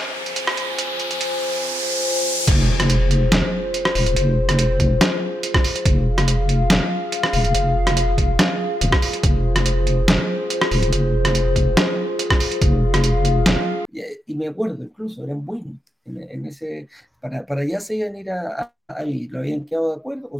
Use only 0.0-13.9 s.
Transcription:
Already playing: F4 C5 G#5, riser
0.26 closed hi-hat
0.36 closed hi-hat
0.47 cross-stick
0.57 closed hi-hat
0.78 closed hi-hat
1.00 closed hi-hat
1.11 closed hi-hat
1.21 closed hi-hat
2.47 F1 F4 G#4 C5, kick, closed hi-hat, crash, impact
2.80 cross-stick, closed hi-hat
2.90 closed hi-hat
3.11 closed hi-hat
3.32 F1, snare, closed hi-hat
3.74 closed hi-hat
3.85 cross-stick
3.95 D#1, open hi-hat
4.06 closed hi-hat
4.16 F1, closed hi-hat
4.49 cross-stick, closed hi-hat
4.59 closed hi-hat
4.80 kick, closed hi-hat
5.01 cross-stick, snare, closed hi-hat
5.43 closed hi-hat
5.54 kick, cross-stick
5.64 open hi-hat
5.76 closed hi-hat
5.85 F1 F5, kick, closed hi-hat
6.18 cross-stick, closed hi-hat
6.28 closed hi-hat
6.49 closed hi-hat
6.70 F1, snare, closed hi-hat
7.12 closed hi-hat
7.23 cross-stick
7.33 D#1, open hi-hat
7.45 closed hi-hat
7.54 F1, closed hi-hat
7.87 cross-stick, closed hi-hat
7.97 closed hi-hat
8.18 kick, closed hi-hat
8.39 cross-stick, snare, closed hi-hat
8.81 D#1, closed hi-hat
8.92 kick, cross-stick
9.02 open hi-hat
9.13 closed hi-hat
9.23 F1 C5, kick, closed hi-hat
9.56 cross-stick, closed hi-hat
9.66 closed hi-hat
9.87 closed hi-hat
10.08 F1, snare, closed hi-hat
10.50 closed hi-hat
10.61 cross-stick
10.71 D#1, open hi-hat
10.83 closed hi-hat
10.93 F1, closed hi-hat
11.25 cross-stick, closed hi-hat
11.35 closed hi-hat
11.56 kick, closed hi-hat
11.77 cross-stick, snare, closed hi-hat
12.19 closed hi-hat
12.30 kick, cross-stick
12.40 open hi-hat
12.52 closed hi-hat
12.61 F1 F5, kick, closed hi-hat
12.94 cross-stick, closed hi-hat
13.04 closed hi-hat
13.25 closed hi-hat
13.46 F1, snare, closed hi-hat

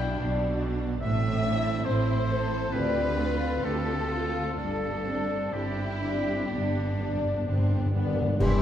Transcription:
Already playing: B2 G3 B3 D4 E4 G5
0.19 B1 B2 D4
0.59 B3 D4
1.01 A1 A2 C4 E5
1.44 E3 C4 D4 E4
1.85 A1 A2 E4 C5
2.28 E3 C4 E4 A4
2.72 D2 D3 C4 F4 G4 B4
3.18 A3 C4 F4
3.64 D2 F4 G4 A4
4.10 A3 C4 F4
4.56 G1 G2 D4 A4
5.05 D3 C4 D4
5.52 G1 G2 E4 G4
6.01 D3 C4 D4
6.50 G1 G2 B3 D4
6.59 G2
6.69 G2
6.77 G2
6.88 G2
6.97 G2 D3 B3 D4
7.07 G2
7.15 G2
7.25 G2
7.33 G2
7.41 G2
7.47 G1 G2 C4 G4
7.51 G2
7.58 G2
7.68 G2
7.78 G2
7.86 G2
7.95 G2 D3 B3 D4
8.06 G2
8.14 G2
8.22 G2
8.29 G2
8.39 C2 C3 E3 G3 E4 G4 C6, concert bass drum, crash

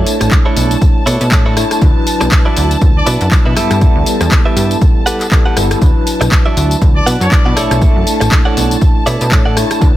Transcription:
Already playing: A3 D4 E4 C#5 A5
0.07 open hi-hat, tambourine
0.21 A1, muted clean electric guitar stroke, cross-stick, closed hi-hat, tambourine
0.31 muted clean electric guitar stroke, kick, clap, closed hi-hat, tambourine
0.45 D4 E4 A4 C#5
0.57 B1, open hi-hat, tambourine
0.71 closed hi-hat, tambourine
0.82 kick, closed hi-hat, tambourine
1.06 B2 D4 E4 A4 C#5, open hi-hat, tambourine
1.21 B2, closed hi-hat, tambourine
1.32 A2 A3 D4 E4, kick, clap, closed hi-hat, tambourine
1.46 D4 E4 A4 C#5
1.57 A3 D4 E4 C#5, cross-stick, open hi-hat, tambourine
1.71 muted clean electric guitar stroke, cross-stick, closed hi-hat, tambourine
1.81 D2 F#3 D4 B4, kick, closed hi-hat, tambourine
2.07 open hi-hat, tambourine
2.21 B1, muted clean electric guitar stroke, cross-stick, closed hi-hat, tambourine
2.31 muted clean electric guitar stroke, kick, clap, closed hi-hat, tambourine
2.45 E4 F#4 B4 D5
2.57 D2, open hi-hat, tambourine
2.71 closed hi-hat, tambourine
2.81 D2, kick, closed hi-hat, tambourine
2.96 D5
3.06 B2 E4 F#4 B4 D5, open hi-hat, tambourine
3.21 F#2, closed hi-hat, tambourine
3.31 F#3 D4 E4 B4, kick, clap, closed hi-hat, tambourine
3.45 B2 E4 F#4 B4 E5
3.56 G2 G3 B3 E4 G4 A4 B4 E5, cross-stick, open hi-hat, tambourine
3.70 G2, cross-stick, closed hi-hat, tambourine
3.80 G3 B3 E4 A4, kick, closed hi-hat, tambourine
3.96 D2
4.06 open hi-hat, tambourine
4.21 E2, muted clean electric guitar stroke, cross-stick, closed hi-hat, tambourine
4.31 muted clean electric guitar stroke, kick, clap, closed hi-hat, tambourine
4.46 G4 A4 B4 E5
4.56 G2, open hi-hat, tambourine
4.71 closed hi-hat, tambourine
4.82 kick, closed hi-hat, tambourine
5.06 G4 A4 B4 F#5, open hi-hat, tambourine
5.21 clap, closed hi-hat, tambourine
5.31 G3 B3 E4 A4, kick, clap, closed hi-hat, tambourine
5.46 G4 A4 B4 F#5
5.56 G1 G3 B3 E4 A4, cross-stick, open hi-hat, tambourine
5.71 muted clean electric guitar stroke, cross-stick, closed hi-hat, tambourine
5.81 D2 F#3 D4 E4 A5, kick, closed hi-hat, tambourine
6.07 open hi-hat, tambourine
6.21 B1, muted clean electric guitar stroke, cross-stick, closed hi-hat, tambourine
6.31 muted clean electric guitar stroke, kick, clap, closed hi-hat, tambourine
6.46 F#4 B4 D5 E5
6.57 D2, open hi-hat, tambourine
6.71 closed hi-hat, tambourine
6.82 D2, kick, closed hi-hat, tambourine
6.96 D5
7.06 B2 F#4 B4 D5 F#5, open hi-hat, tambourine
7.20 F#2 D5, closed hi-hat, tambourine
7.31 F#3 D4 E4 B4, kick, clap, closed hi-hat, tambourine
7.45 B2 F#4 B4 D5 F#5
7.56 B1 A3 D4 E4 A4 C#5 D5 E5, cross-stick, open hi-hat, tambourine
7.71 B1, cross-stick, closed hi-hat, tambourine
7.80 A3 D4 E4 C#6, kick, closed hi-hat, tambourine
7.96 F#2
8.07 open hi-hat, tambourine
8.20 A1, muted clean electric guitar stroke, cross-stick, closed hi-hat, tambourine
8.31 muted clean electric guitar stroke, kick, clap, closed hi-hat, tambourine
8.45 A4 C#5 D5 F#5
8.57 B1, open hi-hat, tambourine
8.71 closed hi-hat, tambourine
8.81 kick, closed hi-hat, tambourine
9.06 B2 A4 C#5 D5 E5, open hi-hat, tambourine
9.21 B2, closed hi-hat, tambourine
9.31 A2 A3 D4 E4 C#5, kick, clap, closed hi-hat, tambourine
9.45 A4 C#5 D5 F#5
9.56 A3 D4 E4 C#5, cross-stick, open hi-hat, tambourine
9.71 muted clean electric guitar stroke, cross-stick, closed hi-hat, tambourine
9.80 D2 F#3 D4 E4 B4, kick, closed hi-hat, tambourine

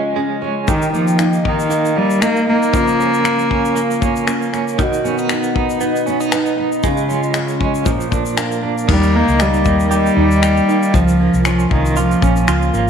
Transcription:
Already playing: C#3 F3 G#3 C#4 F4
0.16 G#3 C#4
0.42 G#3 C#4
0.67 D#3 G4, kick, shaker
0.82 shaker
0.92 F3 A#3 D#4, shaker
1.08 shaker
1.19 A#3 D#4, finger snap, shaker
1.33 shaker
1.45 D#3 A#3 D#4, kick
1.59 shaker
1.70 A#3 D#4, shaker
1.85 shaker
1.96 G3 A#3 D#4
2.10 shaker
2.22 A#3 D#4, finger snap, shaker
2.36 shaker
2.48 A#3 D#4
2.62 shaker
2.73 C#3 F3 F4, kick, shaker
2.88 shaker
2.99 A#3 C#4, shaker
3.14 shaker
3.25 A#3, finger snap, shaker
3.39 shaker
3.50 A#3 C#4, kick
3.65 shaker
3.76 A#3 C#4, shaker
3.91 shaker
4.01 A#3 C#4, kick, shaker
4.16 shaker
4.27 A#3 C#4, finger snap, shaker
4.42 shaker
4.53 A#3 C#4, finger snap, shaker
4.68 shaker
4.79 B2 D#3 F#4, kick, shaker
4.93 shaker
5.04 B3 C#4, shaker
5.18 D#4, shaker
5.29 B3 D#4, finger snap, shaker
5.43 shaker
5.55 B3 D#4, kick
5.70 shaker
5.81 B3 D#4, shaker
5.96 shaker
6.06 B3 C#4, shaker
6.20 D#4, shaker
6.32 B3 D#4, finger snap, shaker
6.46 shaker
6.58 B3 D#4
6.72 shaker
6.83 C#3 G#3 F4, kick, shaker
6.97 shaker
7.09 G#3 C#4, shaker
7.23 shaker
7.34 G#3 C#4, finger snap, shaker
7.48 shaker
7.60 G#3 C#4, kick
7.75 shaker
7.86 A#2 F3, kick, shaker
8.01 shaker
8.11 A#3 D4, kick, shaker
8.26 shaker
8.37 A#3 D4, finger snap, shaker
8.52 shaker
8.62 A#3 D4
8.78 shaker
8.88 D#2 D#3 G3, kick, crash
9.03 shaker
9.14 A#3 D#4
9.28 C#2, shaker
9.39 G3 D#4 G4, finger snap, shaker
9.54 shaker
9.65 D#2 A#3 D#4, kick, shaker
9.80 shaker
9.91 G3 A#3 G4, shaker
10.06 shaker
10.16 D#2 D#4
10.31 shaker
10.42 G4, finger snap, shaker
10.57 shaker
10.68 A#3 D#4, shaker
10.83 shaker
10.94 C#2 F3, kick, shaker
11.08 shaker
11.20 A#3 C#4
11.34 C2, shaker
11.45 F3 C#4 F4, finger snap, shaker
11.59 shaker
11.71 C2 D#3 A#3 C#4, kick
11.85 shaker
11.96 F3 A#3 F4, shaker
12.11 shaker
12.22 A#1 C#4, kick, shaker
12.36 shaker
12.47 C#2 F4, finger snap, shaker
12.62 shaker
12.73 G#1 A#3 C#4, shaker

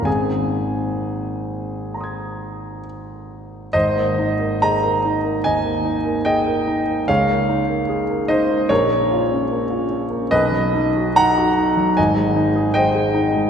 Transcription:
0.02 G#1 A#3 C4 D#4 G#5
0.07 G#4
1.94 A#5 C6
2.01 D#6 G#6
3.73 G#1 C5 D#5
3.96 A#3
4.19 D#4
4.40 A#4
4.62 G#4 D#5 A#5
4.83 A#4
5.05 D#4
5.25 A#3
5.44 D#2 D#5 G#5
5.65 A#3
5.85 D#4
6.06 A#4
6.25 G#4 D#5 G5
6.47 A#4
6.68 D#4
6.89 A#3
7.08 C#2 C#5 F5
7.30 A#3
7.49 D#4
7.69 A#4
7.89 G#4
8.10 A#4
8.28 D#4 C5 D#5
8.50 A#3
8.69 A#1 A#4 C#5
8.91 A#3
9.11 F4
9.32 C#4
9.51 A#3
9.70 F4
9.91 C#4
10.10 A#3
10.31 B1 B4 D#5
10.52 F#3
10.74 D#4
10.96 F#4
11.16 D#4 F#5 A#5
11.37 F#4
11.58 D#4
11.77 F#3
11.97 G#1 D#5 G#5
12.17 G#3
12.36 D#4
12.56 G#4
12.74 C5 D#5 G5
12.95 G#4
13.14 D#4
13.34 G#3

